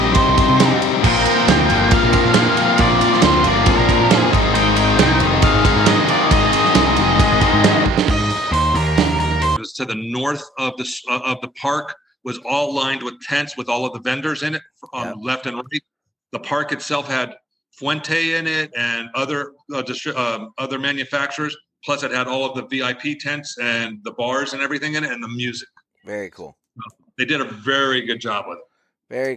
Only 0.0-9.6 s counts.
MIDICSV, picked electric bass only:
0, 0, Header, 1, 2, 480
1, 0, Start_track
1, 0, Tempo, 440529
1, 1131, Time_signature, 4, 2, 24, 8
1, 10422, End_track
2, 0, Start_track
2, 0, Title_t, "Picked electric bass"
2, 0, Program_c, 0, 34
2, 0, Note_on_c, 0, 34, 88
2, 158, Note_off_c, 0, 34, 0
2, 304, Note_on_c, 0, 36, 83
2, 411, Note_off_c, 0, 36, 0
2, 535, Note_on_c, 0, 48, 80
2, 760, Note_off_c, 0, 48, 0
2, 1134, Note_on_c, 0, 34, 102
2, 1358, Note_off_c, 0, 34, 0
2, 1612, Note_on_c, 0, 38, 87
2, 1837, Note_off_c, 0, 38, 0
2, 1855, Note_on_c, 0, 31, 85
2, 2078, Note_off_c, 0, 31, 0
2, 2215, Note_on_c, 0, 34, 76
2, 2324, Note_off_c, 0, 34, 0
2, 2447, Note_on_c, 0, 46, 85
2, 2673, Note_off_c, 0, 46, 0
2, 3044, Note_on_c, 0, 34, 116
2, 3270, Note_off_c, 0, 34, 0
2, 3522, Note_on_c, 0, 38, 100
2, 3748, Note_off_c, 0, 38, 0
2, 3761, Note_on_c, 0, 31, 86
2, 3987, Note_off_c, 0, 31, 0
2, 4121, Note_on_c, 0, 34, 85
2, 4234, Note_off_c, 0, 34, 0
2, 4358, Note_on_c, 0, 46, 84
2, 4585, Note_off_c, 0, 46, 0
2, 4722, Note_on_c, 0, 32, 104
2, 5397, Note_off_c, 0, 32, 0
2, 5431, Note_on_c, 0, 36, 92
2, 5660, Note_off_c, 0, 36, 0
2, 5670, Note_on_c, 0, 29, 93
2, 5899, Note_off_c, 0, 29, 0
2, 6034, Note_on_c, 0, 32, 80
2, 6148, Note_off_c, 0, 32, 0
2, 6280, Note_on_c, 0, 44, 96
2, 6504, Note_off_c, 0, 44, 0
2, 6879, Note_on_c, 0, 32, 104
2, 7104, Note_off_c, 0, 32, 0
2, 7362, Note_on_c, 0, 36, 90
2, 7586, Note_off_c, 0, 36, 0
2, 7611, Note_on_c, 0, 29, 80
2, 7831, Note_off_c, 0, 29, 0
2, 7973, Note_on_c, 0, 32, 81
2, 8079, Note_off_c, 0, 32, 0
2, 8208, Note_on_c, 0, 44, 87
2, 8430, Note_off_c, 0, 44, 0
2, 8808, Note_on_c, 0, 44, 101
2, 9032, Note_off_c, 0, 44, 0
2, 9278, Note_on_c, 0, 39, 94
2, 9508, Note_off_c, 0, 39, 0
2, 9525, Note_on_c, 0, 39, 88
2, 10422, Note_off_c, 0, 39, 0
2, 10422, End_track
0, 0, End_of_file